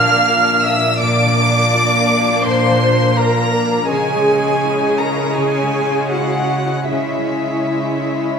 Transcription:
Already playing: cello section A#2, harp A#2 F3 F4 A#4, violin section A#3 D4 F6, viola section F5
0.05 harp D4
0.29 harp F4
0.53 harp A#4
0.64 viola section E5, violin section E6
0.78 harp F4
1.00 cello section A#2, harp A#2, violin section A#3 D4 D6, viola section D5
1.26 harp F3
1.50 harp D4
1.74 harp F4
1.98 harp A#4
2.22 harp F4
2.45 harp A#2, viola section C5, violin section C6
2.70 harp F3
2.94 harp D4
3.16 harp F4, viola section A#4, violin section A#5
3.42 harp A#4
3.66 harp F4
3.89 cello section C#3, harp C#3, violin section G#3 C#4 G#5, viola section G#4
4.15 harp G#3
4.39 harp C#4
4.64 harp E4
4.88 harp G#4
4.99 viola section A#4, violin section A#5
5.13 harp E4
5.36 harp C#3, viola section G#4, violin section G#5
5.62 harp G#3
5.88 harp C#4
6.10 harp E4, viola section F#4, violin section F#5
6.39 harp G#4
6.65 harp E4
6.90 harp C#3, cello section C#3, violin section G#3 C#4 E5, viola section E4
7.18 harp G#3
7.45 harp C#4
7.70 harp E4
7.97 harp G#4
8.23 harp E4

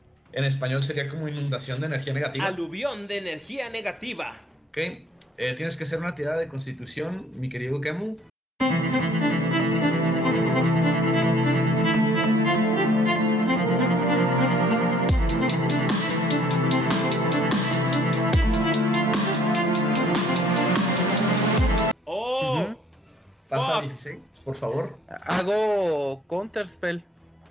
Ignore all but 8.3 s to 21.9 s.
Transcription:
8.60 supersaw synth C3 E3 A3 E4 A4, cello C4
8.71 cello E3
8.81 cello E3
8.91 cello C4
9.01 cello E3
9.11 cello E3
9.21 cello D4
9.32 cello E3
9.41 cello E3
9.52 cello E4
9.62 cello E3
9.72 cello E3
9.82 cello D4
9.93 cello E3
10.02 cello E3
10.13 cello E3
10.22 cello C4
10.33 cello E3
10.43 cello E3
10.53 cello C4
10.63 cello E3
10.74 cello E3
10.83 cello D4
10.94 cello E3
11.04 cello E3
11.14 cello E4
11.24 cello E3
11.35 cello E3
11.44 cello D4
11.55 cello E3
11.64 cello E3
11.75 cello E3
11.85 supersaw synth D3 F3, cello E4
11.95 cello A3
12.05 cello A3
12.15 cello E4
12.25 cello A3
12.36 cello A3
12.45 cello F4
12.56 cello A3
12.66 cello A3
12.76 cello G4
12.86 cello A3
12.97 cello A3
13.06 cello F4
13.17 cello A3
13.27 cello A3
13.37 cello A3
13.47 supersaw synth C3 F3 A#3 D4 A#4, cello C4
13.57 cello F3
13.67 cello F3
13.78 cello C4
13.88 cello F3
13.98 cello F3
14.08 cello D4
14.18 cello F3
14.28 cello F3
14.39 cello C4
14.48 cello F3
14.59 cello F3
14.68 cello A#3
14.79 cello F3
14.89 cello F3
14.99 cello F3
15.09 supersaw synth E3 A3 E4 A4, cello C4, kick, closed hi-hat
15.19 cello E3
15.29 cello E3, closed hi-hat
15.40 cello C4
15.49 cello E3, closed hi-hat
15.60 cello E3
15.70 cello D4, closed hi-hat
15.80 cello E3
15.90 cello E3, snare, closed hi-hat
16.01 cello E4
16.10 cello E3, closed hi-hat
16.21 cello E3
16.30 cello D4, closed hi-hat
16.41 cello E3
16.51 cello E3, closed hi-hat
16.61 cello E3
16.71 cello C4, closed hi-hat
16.82 cello E3
16.91 cello E3, snare, closed hi-hat
17.02 cello C4
17.11 cello E3, closed hi-hat
17.22 cello E3
17.32 cello D4, closed hi-hat
17.42 cello E3
17.52 cello E3, snare, closed hi-hat
17.63 cello E4
17.72 cello E3, closed hi-hat
17.83 cello E3
17.93 cello D4, closed hi-hat
18.03 cello E3
18.13 cello E3, closed hi-hat
18.24 cello E3
18.33 supersaw synth D3 F3 F4, cello E4, kick, closed hi-hat, riser
18.44 cello A3
18.53 cello A3, closed hi-hat
18.64 cello E4
18.74 cello A3, closed hi-hat
18.85 cello A3
18.94 cello F4, closed hi-hat
19.05 cello A3
19.14 cello A3, snare, closed hi-hat
19.25 cello G4
19.34 cello A3, closed hi-hat
19.45 cello A3
19.55 cello F4, closed hi-hat
19.65 cello A3
19.75 cello A3, closed hi-hat
19.86 cello A3
19.95 supersaw synth C3 A#3 D4, cello C4, closed hi-hat
20.06 cello F3
20.16 cello F3, snare, closed hi-hat
20.26 cello C4
20.36 cello F3, closed hi-hat
20.47 cello F3
20.56 cello D4, closed hi-hat
20.67 cello F3
20.76 cello F3, snare, closed hi-hat
20.87 cello C4
20.97 cello F3, closed hi-hat
21.07 cello F3
21.17 cello A3, closed hi-hat
21.28 cello F3
21.37 cello F3, closed hi-hat
21.48 cello F3
21.57 supersaw synth C3 E3 A3 E4 A4, cello C4, string section A4, kick, closed hi-hat, riser
21.68 cello E3
21.76 cello E3, string section E5, closed hi-hat

